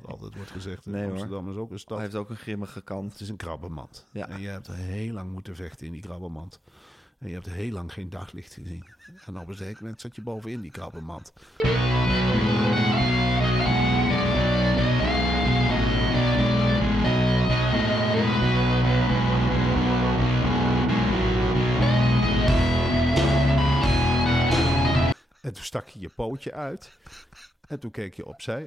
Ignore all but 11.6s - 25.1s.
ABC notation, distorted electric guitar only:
X:1
M:4/4
L:1/8
Q:"Swing" 1/4=89
K:Bmix
V:1 name="Distorted electric guitar" clef=bass
[B,,F,] [B,,F,] [B,,G,] [B,,G,] [B,,F,] [B,,F,] [B,,G,] [B,,G,] | [B,,F,] [B,,F,] [B,,G,] [B,,G,] [B,,F,] [B,,F,] [B,,G,] [B,,G,] | [B,,F,] [B,,F,] [B,,G,] [B,,G,] [B,,F,] [B,,F,] [B,,G,] [B,,G,] | [B,,F,] [B,,F,] [B,,G,] [B,,G,] [B,,F,] [B,,F,] [B,,G,] [B,,G,] |
[E,,B,,] [E,,B,,] [E,,C,] [E,,C,] [E,,B,,] [E,,B,,] [E,,C,] [E,,C,] |]